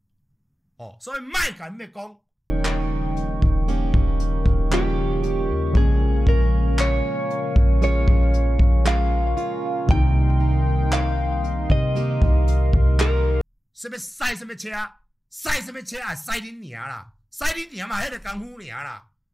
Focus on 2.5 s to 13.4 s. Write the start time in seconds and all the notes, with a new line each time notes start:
Already playing: D#1 C#3 D#3 F3 G3 A#3 C#4 D#4 A#4 C#5 D#5 G5 C#6
2.65 clap, closed hi-hat
3.17 closed hi-hat
3.42 D#1, kick
3.68 A#3 C#4 G4, closed hi-hat
3.94 D#1, kick
4.20 closed hi-hat
4.46 D#1, kick
4.71 C#3 F3 G3 A#3 C#4 F4 G4, clap, closed hi-hat
5.23 G4, closed hi-hat
5.50 D#2
5.72 A#1 A#2 C#3 F3 G#3 F5 G#5, kick, closed hi-hat
5.77 A#3 C#4 G#4
6.27 A#1 C#4 A#4, kick
6.79 C#5, clap
7.30 closed hi-hat
7.56 A#1, kick
7.82 G#3 C#4 F4 C#5, closed hi-hat
8.08 A#1, kick
8.34 closed hi-hat
8.59 A#1, kick
8.85 G#3 C#4 F4 F5, clap
9.37 F4, closed hi-hat
9.86 C2 C3 D#3 G3 D#5 G5 C6, kick, closed hi-hat
9.91 A#3 D#4 G5
10.40 D#4
10.92 F5, clap, closed hi-hat
11.44 closed hi-hat
11.70 C3 D#5, kick
11.95 A#3 D#4 G4 F5, closed hi-hat
12.22 C2, kick
12.48 closed hi-hat
12.73 C2, kick
12.99 A#3 D#4 G4 A#4, clap, closed hi-hat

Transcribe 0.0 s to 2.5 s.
哦，所以卖甲咩讲，